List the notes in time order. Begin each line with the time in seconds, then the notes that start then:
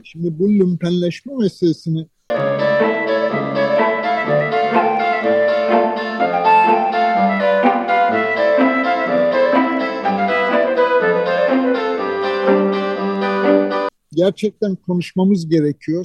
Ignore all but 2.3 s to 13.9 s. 2.34 C#2 C#5
2.58 A3 E4 A4 D5
2.82 A3 E4 A4 E5
3.07 A3 E4 A4 C#5
3.20 D5
3.30 C#2 E5
3.55 A3 E4 A4 C#5
3.68 D5
3.79 A3 E4 A4 E5
4.03 A3 E4 A4 F5
4.16 E5
4.27 D2 D5
4.40 E5
4.51 A3 F4 A4 F5
4.75 A3 F4 A4 A5
4.79 G5
4.99 A3 F4 A4 F5
5.12 E5
5.23 A2 D5
5.48 A3 F4 A4
5.72 A3 F4 A4
5.96 A3 F4 A4
6.19 F2 F5
6.32 G5
6.44 A3 F4 A4 A5
6.68 A3 F4 A4 A5
6.73 G5
6.92 A3 F4 A4 F5
7.16 G2
7.28 E5
7.39 F4 B4 D5
7.64 B3 F4 G4 G5
7.87 F4 B4 F5
8.12 A2 E5
8.36 C4 E4 A4 D5
8.60 C4 E4 E5
8.84 C4 E4 A4 F5
8.97 E5
9.08 E2 D5
9.32 C4 E4 A4 C5
9.45 D5
9.56 C4 E4 E5
9.79 C4 E4 A4 E5
10.04 G2 G5
10.17 F5
10.28 B3 E4 B4 E5
10.52 B3 E4 D5
10.65 C5
10.76 B3 E4 B4
11.01 F2 A4
11.13 B4
11.25 C4 F4 A4 C5
11.37 D5
11.49 C4 F4 C5
11.63 B4
11.74 C4 F4 A4 A#4
11.98 G2 G4
12.23 C4 D4 G4
12.47 G3 C4 D4
12.72 C4 D4 G4
12.96 G2
13.21 B3 D4 G4
13.46 G3 B3 D4
13.70 B3 D4 G4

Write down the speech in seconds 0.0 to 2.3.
Şimdi bu lümpenleşme meselesini